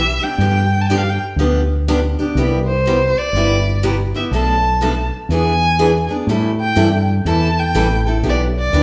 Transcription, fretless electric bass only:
Already playing: B1
0.38 G2
1.36 D2
2.35 C2
3.33 G1
4.31 B1
5.29 E2
6.27 A2
6.76 G2
7.25 E2
7.75 A1
8.23 B1
8.73 D2

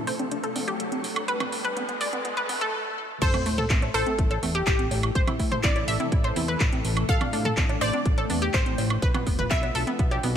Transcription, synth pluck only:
3.22 C5
3.94 A4
4.67 G4
5.63 D5
7.09 F5
7.81 D5
8.54 C5
9.51 E5

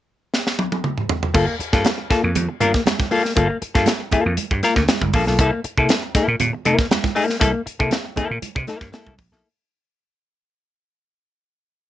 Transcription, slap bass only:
1.34 G1
1.59 muted slap bass stroke
1.73 G2
2.11 muted slap bass stroke
2.24 F2
2.36 F2
2.61 G2
3.36 G1
3.62 muted slap bass stroke
3.75 G2
4.12 muted slap bass stroke
4.26 F2
4.38 muted slap bass stroke
4.51 G2
4.76 D2
5.01 G1
5.13 A#1
5.27 B1
5.39 C2
5.64 muted slap bass stroke
5.77 C3
6.15 muted slap bass stroke
6.28 A#2
6.40 A#2
6.66 C3
7.41 C2
7.66 muted slap bass stroke
7.80 C3
8.17 muted slap bass stroke
8.31 A#2
8.42 muted slap bass stroke
8.56 C3
8.81 G2
9.06 C2
9.19 A#1
9.32 B1

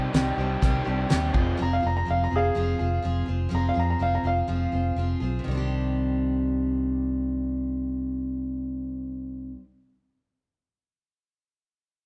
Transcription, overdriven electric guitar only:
Already playing: C3 D#3 G3 C4 G4
0.13 D#3 G3 C4 G4
0.36 G3 C4 G4
0.61 C3 D#3 G3 C4 G4
0.85 G3 C4 G4
1.08 D#3 G3 C4 G4
1.33 F2 C3 F3 G#3 C4 F4

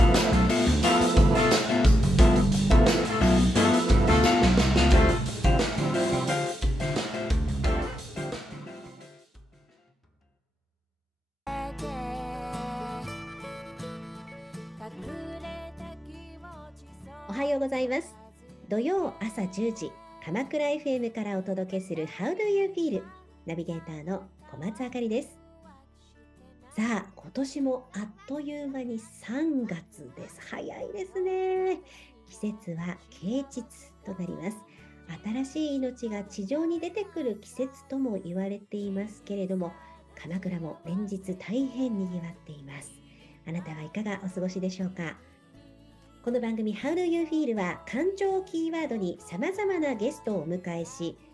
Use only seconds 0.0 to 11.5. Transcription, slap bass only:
0.00 A1
0.14 muted slap bass stroke
0.32 B1
0.67 D2
1.00 muted slap bass stroke
1.17 G1
1.85 A1
2.02 F#1
2.19 G1
2.71 A1
3.21 B1
3.55 G2
3.90 G2
4.09 D2
4.43 B1
4.59 C2
4.77 C#2
4.92 D2
5.26 muted slap bass stroke
5.44 D3
5.59 muted slap bass stroke
5.78 D3
6.12 C3
6.28 D3
6.62 muted slap bass stroke
6.82 D3
7.30 D2
7.49 C#2
7.65 D2
7.99 muted slap bass stroke
8.17 D3
8.34 muted slap bass stroke
8.52 D3
8.86 C3
9.01 D3
9.36 muted slap bass stroke
9.53 D3
10.03 D2
10.22 C#2

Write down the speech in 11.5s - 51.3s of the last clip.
て。隠れた気持ちおはようございます。土曜朝10時 鎌倉 FM からお届けする How do you feel? ナビゲーターの小松あかりです。さあ今年もあっという間に3月です。早いですね。季節は啓蟄となります。新しい命が地上に出てくる季節とも言われていますけれども鎌倉も連日大変にぎわっています。あなたはいかがお過ごしでしょうか？この番組 How do you feel は感情キーワードに様々なゲストをお迎えし